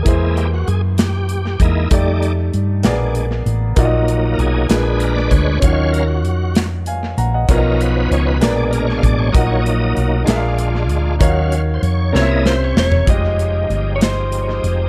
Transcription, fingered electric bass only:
X:1
M:6/8
L:1/8
Q:3/8=65
K:Ebm
V:1 name="Fingered electric bass" clef=bass
=E,,2 G,,3 E,, | F,,2 =G,, B,,,2 =A,,, | B,,,2 C,, B,,,2 =D,, | E,,2 F,,3 B,,, |
=B,,,2 ^C,, _B,,,2 =A,,, | B,,,2 C,, B,,,2 =D,, | E,,2 F,, =C,,2 =E,,, | [K:Fm] F,,,2 G,,,3 F,,, |]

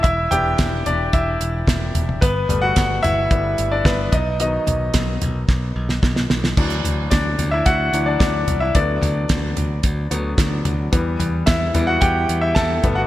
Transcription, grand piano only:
X:1
M:4/4
L:1/16
Q:1/4=110
K:Em
V:1 name="Grand piano"
[Ee]2 [Gg]4 [Dd]2 [Ee]4 z4 | [B,B]3 [Ff]3 [Ee]4- [Ee] [Dd] [B,B]2 [^D^d]2 | [^D^d]12- [Dd]2 z2 | z4 [Dd]3 [Ee] [Ff]3 [Dd] [Dd]3 [Ee] |
[Dd]8 z8 | z4 [Ee]3 [Ff] [Gg]3 [Ee] [Aa]3 [Ff] |]
V:2 name="Grand piano" clef=bass
z2 [E,B,D]12- [E,B,D]2 | z2 [G,A,B,]6 [G,A,B,]2 z6 | [^D,F,B,]16 | [E,F,D]6 z4 [E,F,D]2 z4 |
[D,F,B,]8- [D,F,B,]2 [D,F,B,]2 z4 | [E,G,B,]6 [E,G,B,]2 z6 [G,A,B,]2 |]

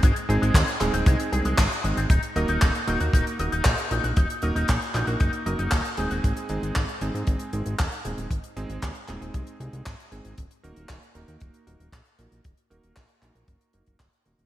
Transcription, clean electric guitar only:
X:1
M:4/4
L:1/16
Q:1/4=116
K:Ebdor
V:1 name="Clean electric guitar"
A, z A A, A, z A, C A, z A A, A, z A, C | E z e E E z E G E z e E E z E G | E z e E E z E G E z e E E z E G | z16 |
z16 | z16 | z16 |]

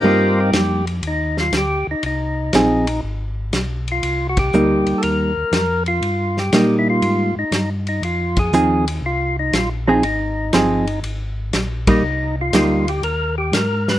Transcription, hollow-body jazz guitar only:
X:1
M:4/4
L:1/8
Q:"Swing" 1/4=120
K:Cm
V:1 name="Hollow-body jazz guitar"
[G,B,E]3 z4 z | z2 [F,CEA] z4 z | z2 [G,B,E]3 z3 | z2 [G,B,E]3 z3 |
z2 [F,CEA] z4 [F,CEA] | z2 [F,CEA] z4 [G,B,E] | z2 [G,B,E] z4 z |]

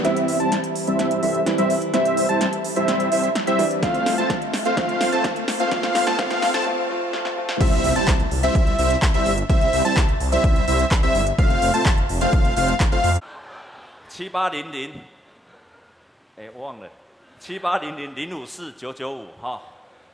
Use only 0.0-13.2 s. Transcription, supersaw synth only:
X:1
M:4/4
L:1/16
Q:1/4=127
K:C
V:1 name="Supersaw synth"
[G,CEce]3 [G,CEca] z3 [G,CEce]3 [G,CEce] z2 [G,CEce] z2 | [G,CEce]3 [G,CEca] z3 [G,CEce]3 [G,CEce] z2 [G,CEce] z2 | [A,CFcf]3 [A,CFca] z3 [A,CFcf] [A,CFf]3 [A,CFca] z3 [A,CFcf] | A,3 [A,CFca] [A,CFcf]3 [A,CFca] z8 |
[G,CEce]3 [G,CEca] z3 [G,CEce]3 [G,CEce] z2 [G,CEce] z2 | [G,CEce]3 [G,CEca] z3 [G,CEce]3 [G,CEce] z2 [G,CEce] z2 | [A,CFcf]3 [A,CFca] z3 [A,CFcf]3 [A,CFcf] z2 [A,CFcf] z2 |]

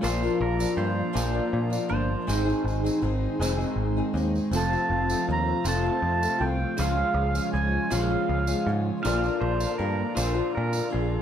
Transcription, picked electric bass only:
X:1
M:6/8
L:1/8
Q:3/8=53
K:Bb
V:1 name="Picked electric bass" clef=bass
B,,, B,,, G,, B,,, B,, G,,, | _A,,, A,,, A,,, F,,, A,,, E,, | F,,, F,,, E,, F,,, F,, C,, | _D,, D,, D,, B,,, D,, _A,, |
B,,, B,,, G,, B,,, B,, B,,, |]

